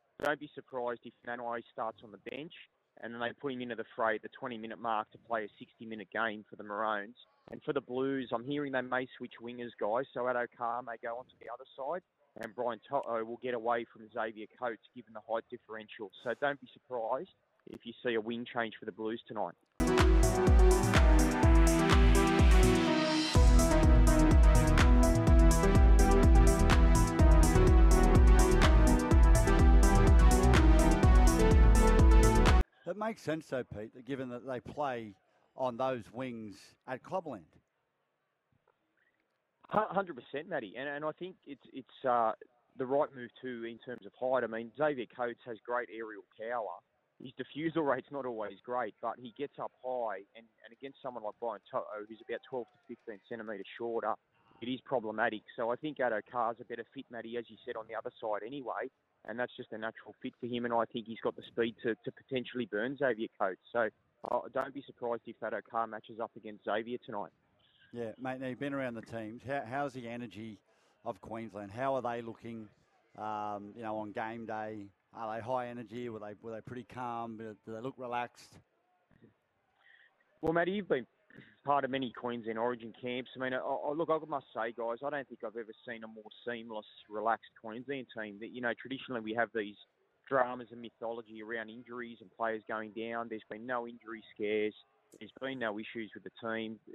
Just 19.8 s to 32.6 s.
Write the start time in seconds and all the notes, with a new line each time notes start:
Already playing: E3 B3 E4 G4 B4 A5, riser
19.87 F#3 F#4, closed hi-hat
19.99 E4, kick, clap, closed hi-hat
20.23 F#3 G3 B3 F#4 G4 E5, mid tom, open hi-hat
20.35 closed hi-hat
20.47 B3, kick, closed hi-hat
20.59 F#3 F#4, closed hi-hat
20.71 E4, open hi-hat
20.83 mid tom, open hi-hat
20.95 D#3 D#4 E5, kick, clap, closed hi-hat
21.19 B3, open hi-hat
21.31 closed hi-hat
21.43 E3 B3 E4, kick, closed hi-hat, mid tom
21.55 closed hi-hat
21.67 E5, open hi-hat
21.79 G3 G4, closed hi-hat
21.91 B3, kick, clap, closed hi-hat
22.03 mid tom
22.15 E3 G3 B3 E4 G4, open hi-hat
22.27 closed hi-hat
22.39 E5, kick, closed hi-hat, reverse cymbal
22.51 F#3 F#4, open hi-hat
22.63 E3 B3 E4, mid tom, open hi-hat
22.75 closed hi-hat
22.87 D#4
23.35 E1 B2 E3 B3 E4 G4 B4 G5 B5, kick, closed hi-hat, mid tom, crash
23.47 closed hi-hat
23.59 E5, open hi-hat
23.71 E1 D#3 D#4, closed hi-hat
23.83 B3, kick, closed hi-hat
23.95 mid tom
24.07 E1 D#3 E3 B3 D#4 E4, open hi-hat
24.19 closed hi-hat
24.31 E5, kick, closed hi-hat
24.43 E1 D#3 D#4, closed hi-hat
24.55 B3, mid tom, open hi-hat
24.67 E1, closed hi-hat
24.79 B2 B3 E4, kick, clap, closed hi-hat
25.03 E1 E5, open hi-hat
25.15 closed hi-hat, mid tom
25.27 E1 E3 B3 E4, kick, closed hi-hat
25.39 closed hi-hat
25.51 E4, open hi-hat
25.63 E1 G3 G4, closed hi-hat
25.75 E5, kick, closed hi-hat, mid tom
25.99 E1 E3 G3 B3 E4 G4, open hi-hat
26.11 closed hi-hat
26.23 E4, kick, closed hi-hat
26.35 E1 G3 G4, closed hi-hat, mid tom
26.47 E3 B3 E4 E5, open hi-hat
26.59 E1, closed hi-hat
26.71 E3 B3 E4, kick, clap, closed hi-hat
26.95 E1 E4, mid tom, open hi-hat
27.07 closed hi-hat
27.19 E1 D#3 E3 B3 D#4 E4 E5 A5, kick, closed hi-hat
27.31 closed hi-hat
27.43 B3, open hi-hat
27.55 E1 F#3 F#4, closed hi-hat, mid tom
27.67 E4, kick, closed hi-hat
27.91 E1 F#3 G3 B3 F#4 G4 E5, open hi-hat
28.03 closed hi-hat
28.15 B3, kick, closed hi-hat, mid tom
28.27 E1 F#3 F#4, closed hi-hat
28.39 E4, open hi-hat
28.51 E1, closed hi-hat
28.63 D#3 D#4 E5, kick, clap, closed hi-hat
28.75 mid tom
28.87 E1 B3, open hi-hat
28.99 closed hi-hat
29.11 E1 E3 B3 E4, kick, closed hi-hat
29.23 closed hi-hat
29.35 E5, mid tom, open hi-hat
29.47 E1 G3 G4, closed hi-hat
29.59 B3, kick, closed hi-hat
29.83 E1 E3 G3 B3 E4 G4, open hi-hat
29.95 closed hi-hat, mid tom
30.07 E5, kick, closed hi-hat
30.19 B1 F#3 F#4, closed hi-hat
30.31 G3 B3 G4, open hi-hat
30.43 B1, closed hi-hat
30.55 D#3 D#4 E4, kick, clap, closed hi-hat, mid tom
30.79 E1 E5, open hi-hat
30.91 closed hi-hat
31.03 E1 B2 F#3 B3 F#4 F#5 B5, kick, closed hi-hat, mid tom
31.15 closed hi-hat
31.27 E4, open hi-hat
31.39 E1 A3 A4, closed hi-hat
31.51 E5, kick, closed hi-hat
31.63 mid tom
31.75 E1 B2 F#3 A3 B3 A4, open hi-hat
31.87 closed hi-hat
31.99 E4, kick, closed hi-hat
32.11 E1 A3 A4, closed hi-hat
32.23 E5, mid tom, open hi-hat
32.35 E1, closed hi-hat
32.47 F#3 B3 F#4, kick, clap, closed hi-hat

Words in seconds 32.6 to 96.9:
It makes sense, though, Pete, that given that they play on those wings at Clubland. Hundred percent, Matty, and and I think it's it's uh, the right move too in terms of height. I mean, Xavier Coates has great aerial power. His defusal rate's not always great, but he gets up high, and, and against someone like Brian To'o, who's about 12 to 15 centimetres shorter, it is problematic. So I think Addo Carr's a better fit, Matty, as you said, on the other side anyway, and that's just a natural fit for him, and I think he's got the speed to, to potentially burn Xavier Coates. So uh, don't be surprised if Addo Carr matches up against Xavier tonight. Yeah, mate. Now you've been around the teams. How, how's the energy of Queensland? How are they looking? Um, you know, on game day, are they high energy? Were they were they pretty calm? Do they look relaxed? Well, Matty, you've been part of many Queensland Origin camps. I mean, I, I, look, I must say, guys, I don't think I've ever seen a more seamless, relaxed Queensland team. That you know, traditionally we have these dramas and mythology around injuries and players going down. There's been no injury scares. There's been no issues with the team.